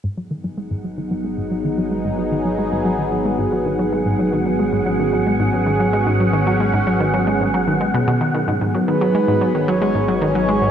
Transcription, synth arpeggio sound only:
X:1
M:4/4
L:1/16
Q:1/4=112
K:G#m
V:1 name="Synth arpeggio sound" clef=bass
G,, F, D, F, G, G,, F, D, F, G, G,, F, D, F, G, G,, | F, D, F, G, G,, F, D, F, G, G,, F, D, F, G, G,, F, | D, F, G, G,, F, D, F, G, G,, F, D, F, G, G,, F, D, | F, G, G,, F, D, F, G, G,, F, D, G, B,, B,, D, D, G,, |
G,, F, D, F, G, G,, F, D, F, G, G,, F, D, F, G, G,, |]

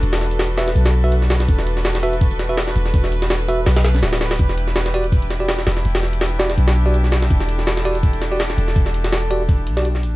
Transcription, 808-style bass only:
X:1
M:4/4
L:1/8
Q:"Swing 16ths" 1/4=165
K:Em
V:1 name="808-style bass" clef=bass
E,,,4 B,,,4 | E,,,6- E,,, E,,, | E,,,4 B,,,2 D,,,2 | E,,,6- E,,, E,,, |
E,,,4 B,,,4 | E,,,6- E,,, E,,, | E,,,4- E,,, B,,,2 A,,, |]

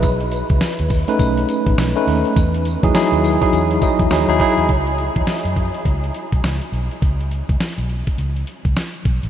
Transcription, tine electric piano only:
X:1
M:4/4
L:1/16
Q:"Swing 16ths" 1/4=103
K:C#m
V:1 name="Tine electric piano"
[GB] z6 [A,CDB]6 [A,CDB]3 | z3 [F,DEG] [F,DEG]3 [F,DEG]3 [F,DEG]2 [F,DEG] [F,DEG] [F,DEG]2 | z16 | z16 |]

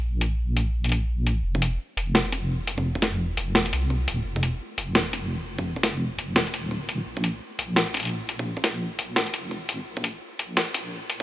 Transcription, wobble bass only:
X:1
M:4/4
L:1/8
Q:"Swing 16ths" 1/4=171
K:Bbdor
V:1 name="Wobble bass" clef=bass
B,,,8 | F,,,2 z F,,,4- F,,,- | F,,,3 F,,,2 C,,2 E,,, | F,,,2 z F,,,4- F,,,- |
F,,,3 F,,,2 E,,,2 E,,, | B,,,2 z B,,,4- B,,,- | B,,,3 B,,,2 F,,,2 A,,, | B,,,2 z B,,,4- B,,, |]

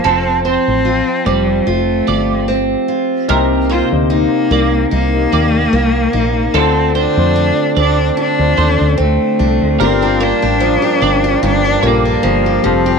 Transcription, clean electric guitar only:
X:1
M:4/4
L:1/16
Q:"Swing 16ths" 1/4=74
K:Gm
V:1 name="Clean electric guitar"
A2 c3 z d z3 d2 z4 | B2 c3 z d z3 d2 z4 | A2 c3 z d z3 c2 z4 | B2 c3 z d z3 d2 z4 |]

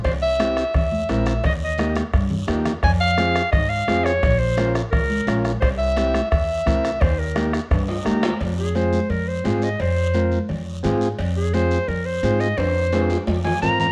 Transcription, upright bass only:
X:1
M:4/4
L:1/8
Q:1/4=172
K:Fm
V:1 name="Upright bass" clef=bass
C,,4 =E,,2 B,,,2 | E,,4 G,,2 E,,2 | F,,4 A,,2 F,,2 | B,,,4 D,,2 B,,,2 |
C,,4 =E,,2 C,,2 | E,,4 G,,2 E,,2 | F,,4 F,,2 A,,2 | F,,4 F,,2 A,,2 |
F,,4 F,,2 A,,2 | F,,4 F,,2 A,,2 |]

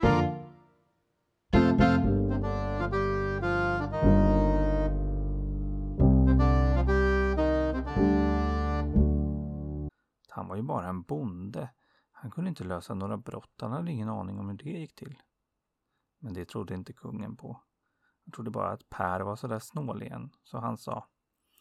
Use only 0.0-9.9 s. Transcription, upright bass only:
X:1
M:4/4
L:1/8
Q:1/4=121
K:Fmix
V:1 name="Upright bass" clef=bass
F,, z4 z F,, F,, | [K:Gm] G,,,8 | G,,,8 | C,,8 |
D,,4 D,,4 |]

